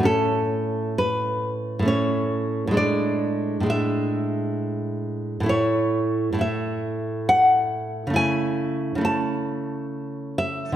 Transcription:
\new Staff \with { instrumentName = "Nylon-string guitar" } { \time 3/4 \key a \major \tempo 4 = 67 << { a'4 b'4 cis''4 | d''4 e''2 | cis''4 e''4 fis''4 | gis''4 a''4. e''8 | } \\ { <a, a cis'>2 <a, a cis'>4 | <a, gis d'>4 <a, gis d'>2 | <a, a e'>4 <a, a e'>2 | <cis a e'>4 <cis a e'>2 | } >> }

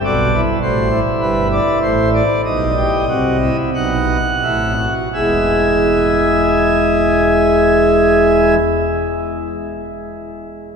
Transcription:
<<
  \new Staff \with { instrumentName = "Pipe organ" } { \time 4/4 \key b \phrygian \tempo 4 = 42 << { d''8 c''8 b'16 d''16 c''16 d''16 dis''4 fis''4 | <e gis e''>1 | } \\ { fis'16 e'16 fis'16 e'4~ e'16 dis'16 g'16 fis'16 e'16 dis'8 e'16 fis'16 | gis'1 | } >> }
  \new Staff \with { instrumentName = "Pipe organ" } { \clef bass \time 4/4 \key b \phrygian <b,, b,>8 <a,, a,>8 <g,, g,>8 <a,, a,>8 <b,, b,>8 <c, c>8 <b,, b,>8 <a,, a,>8 | <e,, e,>1 | }
>>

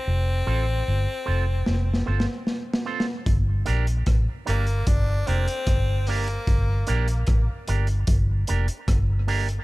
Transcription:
<<
  \new Staff \with { instrumentName = "Clean electric guitar" } { \time 4/4 \key g \minor \tempo 4 = 75 r8 <c' f' a' c''>8 r8 <c' f' a' c''>8 r8 <c' f' a' c''>8 r8 <c' f' a' c''>8 | r8 <bes d' g' bes'>8 r8 <bes d' g' bes'>8 r8 <bes d' g' bes'>8 r8 <bes d' g' bes'>8 | r8 <bes d' g' bes'>8 r8 <bes d' g' bes'>8 r8 <bes d' g' bes'>8 r8 <bes d' g' bes'>8 | }
  \new Staff \with { instrumentName = "Tenor saxophone" } { \time 4/4 \key g \minor c'2. r4 | r4. bes8 d'8 c'4 bes8~ | bes4 r2. | }
  \new Staff \with { instrumentName = "Fingered electric bass" } { \clef bass \time 4/4 \key g \minor f,,8 a,,8 g,,16 r16 f,,8 f,,8 g,,16 r4 r16 | g,,8 bes,,8 a,,16 r16 g,,8 g,,8 f,,16 r16 g,,4 | g,,8 bes,,8 a,,16 r16 g,,8 g,,8 f,,16 r16 g,,4 | }
  \new DrumStaff \with { instrumentName = "Drums" } \drummode { \time 4/4 r4 r4 \tuplet 3/2 { sn8 sn8 sn8 sn8 sn8 sn8 } | <hh bd>8 hh16 hh16 <hh bd ss>8 hh16 hh16 <hh bd>8 hh16 hh16 <hh bd ss>8 hho16 hh16 | <hh bd>8 hh16 hh16 <hh bd ss>8 hh16 hh16 <hh bd>8 hh16 hh16 <hh bd ss>8 hho16 hh16 | }
>>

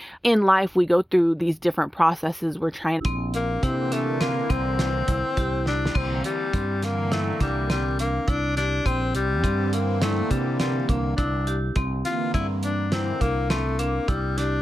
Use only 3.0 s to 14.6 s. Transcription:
<<
  \new Staff \with { instrumentName = "Vibraphone" } { \time 5/4 \key c \mixolydian \tempo 4 = 103 d'1 e'4 | r1 r4 | r1 r4 | r1 r4 | }
  \new Staff \with { instrumentName = "Marimba" } { \time 5/4 \key c \mixolydian c'4 e'8 d'8 c'8 c'4 e'8 g'8 e'8 | c'4 c'4 e'8 d'8 c'8 d'8 e'8 g'8 | c'4 c'4 e'8 d'8 c'8 d'8 e'8 g'8 | c'4 c'4 e'8 d'8 c'8 d'8 e'8 g'8 | }
  \new Staff \with { instrumentName = "Tenor saxophone" } { \time 5/4 \key c \mixolydian r8 bes8 c'8 a8 bes8 c'2 d'8 | c'8 g4 bes8 a8 g8 g8 bes8 d'8 d'8 | c'8 g4 bes8 a8 g8 g8 bes8 d'8. r16 | r8 f'8 e'8 d'8 c'8 bes8 a8 bes8 g8 d'8 | }
  \new Staff \with { instrumentName = "Analog synth pad" } { \clef bass \time 5/4 \key c \mixolydian r4 <d e bes>4 <d e bes>4. r4. | <d e bes>8 r4 <d e bes>4. r2 | r4 <d e c'>4 <d e bes>4. r4. | r8 <d e bes>8 r4 <d e bes>8 r2 r8 | }
  \new Staff \with { instrumentName = "Fretless electric bass" } { \clef bass \time 5/4 \key c \mixolydian bes,,4 c4. c,4 c,16 r16 c,4 | c,8 r8 g,4. c,4. c,4 | bes,,8 c,8 g,4. c4 c,8 c,4 | c,8 r8 g,4. c,4. c,4 | }
  \new DrumStaff \with { instrumentName = "Drums" } \drummode { \time 5/4 <hh bd>8 hh8 <hh bd>8 <hh sn>8 <hh sn>8 <hh bd>8 <hh sn>8 <hh bd>8 \tuplet 3/2 { <hh bd>16 r16 r16 sn16 r16 sn16 } | <cymc bd>8 hh8 <hh bd>8 <hh sn>8 <hh sn>8 <hh bd sn>8 <hh sn>8 hh8 <hh bd>8 <hh sn>8 | <hh bd>8 hh8 <hh bd>8 hh8 <hh sn>8 <hh bd>8 <hh sn>8 <hh bd>8 <hh bd>8 hh8 | <hh bd>8 <hh sn>8 <hh bd>8 hh8 <hh sn>8 <hh bd>8 <hh sn>8 hh8 <hh bd>8 <hh sn>8 | }
>>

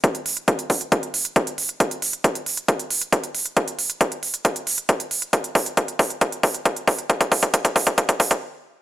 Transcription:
\new DrumStaff \with { instrumentName = "Drums" } \drummode { \time 4/4 \tempo 4 = 136 <hh bd>16 hh16 hho16 hh16 <hh bd>16 hh16 <hho bd>16 hh16 <hh bd>16 hh16 hho16 hh16 <hh bd>16 hh16 hho16 hh16 | <hh bd>16 hh16 hho16 hh16 <hh bd>16 hh16 hho16 hh16 <hh bd>16 hh16 hho16 hh16 <hh bd>16 hh16 hho16 hh16 | <hh bd>16 hh16 hho16 hh16 <hh bd>16 hh16 hho16 hh16 <hh bd>16 hh16 hho16 hh16 <hh bd>16 hh16 hho16 hh16 | <hh bd>16 hh16 <hho bd>16 hh16 <hh bd>16 hh16 <hho bd>16 hh16 <hh bd>16 hh16 <hho bd>16 hh16 <hh bd>16 hh16 <hho bd>16 hh16 |
<hh bd>16 <hh bd>16 <hho bd>16 <hh bd>16 <hh bd>16 <hh bd>16 <hho bd>16 <hh bd>16 <hh bd>16 <hh bd>16 <hho bd>16 <hh bd>16 r4 | }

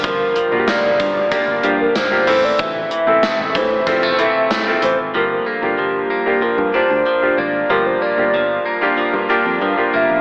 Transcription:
<<
  \new Staff \with { instrumentName = "Soft synth lead" } { \time 4/4 \key g \dorian \tempo 4 = 94 bes'4 d''4 r8. bes'16 r8. d''16 | e''4. c''8 c''8 e''4 c''8 | bes'16 bes'16 a'8 g'4 bes'8 c''4 d''8 | bes'16 c''16 d''2 r4 e''8 | }
  \new Staff \with { instrumentName = "Grand piano" } { \time 4/4 \key g \dorian <bes d' f' g'>8. <bes d' f' fis' g'>4~ <bes d' f' fis' g'>16 <bes d' f' g'>8 <bes d' f' g'>8. <bes d' f' g'>16 <c' e' a'>8~ | <c' e' a'>8. <c' e' a'>4~ <c' e' a'>16 <c' e' f' a'>8 <c' e' a'>8. <c' e' f' a'>8. | <bes d' f' g'>8. <bes d' f' g'>4 <bes d' f' g'>8. <bes d' f' g'>8. <bes d' f' g'>8. | <bes d' f' g'>8. <bes d' f' g'>4 <bes d' f' g'>8. <bes d' f' g'>8. <bes d' f' g'>8. | }
  \new Staff \with { instrumentName = "Grand piano" } { \clef bass \time 4/4 \key g \dorian g,4 r2 r8 a,8~ | a,4 r2. | g,4. r2 r8 | g,4. r2 r8 | }
  \new Staff \with { instrumentName = "Analog synth pad" } { \time 4/4 \key g \dorian <d g bes f'>2.~ <d g bes f'>8 <c a e''>8~ | <c a e''>1 | <g bes d' f'>1~ | <g bes d' f'>1 | }
  \new Staff \with { instrumentName = "Clean electric guitar" } { \clef bass \time 4/4 \key g \dorian f8 f8 bes8 f8 bes8 f8 bes8 e8 | e8 e8 a8 e8 g16 a16 e8 a8 e8 | f8 bes8 f8 bes8 f8 d'8 f8 bes8 | f8 bes8 f8 bes8 f8 d'8 f8 bes8 | }
  \new Staff \with { instrumentName = "Picked electric bass" } { \clef bass \time 4/4 \key g \dorian g,,8. bes,,16 r16 g,,16 g,8 r16 g,,16 g,8 g,,8 a,,8 | a,,8 r16 a,,16 r16 a,,16 a,8 f,8 r8 a,16 r16 a,,16 gis,,16 | g,,8 r16 g,,16 g,,8 r8. g,16 r16 d,16 r8 gis,,8 | g,,8 r16 g,,16 g,,8 r8. g,16 r16 f,16 g,16 r16 g,,16 b,,16 | }
  \new DrumStaff \with { instrumentName = "Drums" } \drummode { \time 4/4 <hh bd>8 hh8 <hh sn tamb>8 <hh bd>8 <hh bd>8 hh8 <hh sn tamb>8 hho8 | <hh bd>8 hh8 <hh sn tamb>8 <hh bd>8 <hh bd>8 hh8 <hh sn tamb>8 hh8 | r4 r4 r4 r4 | r4 r4 r4 r4 | }
>>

